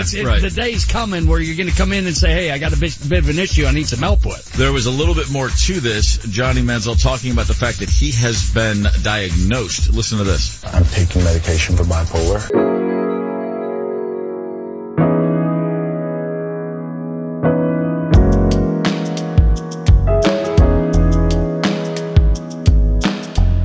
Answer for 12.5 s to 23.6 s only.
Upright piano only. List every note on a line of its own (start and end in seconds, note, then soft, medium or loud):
12.54 14.95 F#3 medium
12.54 14.95 A#3 medium
12.54 14.96 C#4 medium
12.54 14.96 E4 medium
12.58 14.97 G#4 medium
14.98 17.39 E3 medium
14.98 17.39 B3 medium
14.98 17.40 C#4 medium
14.98 17.41 D#4 medium
15.02 17.41 G#4 medium
17.43 18.09 E3 medium
17.43 18.13 B3 soft
17.43 18.13 C#4 medium
17.43 18.14 D#4 soft
17.43 18.14 B4 medium
18.11 20.52 E3 medium
18.11 20.53 G#3 medium
18.11 20.54 A#3 medium
18.15 20.54 C#4 medium
18.15 19.86 F#4 medium
20.07 20.22 G#4 medium
20.07 20.22 E5 medium
20.24 20.42 E4 medium
20.24 20.42 C#5 medium
20.44 20.61 G#4 medium
20.57 23.32 E3 medium
20.57 23.33 B3 medium
20.57 23.34 C#4 medium
20.57 23.34 D#4 medium
20.62 23.35 G#4 medium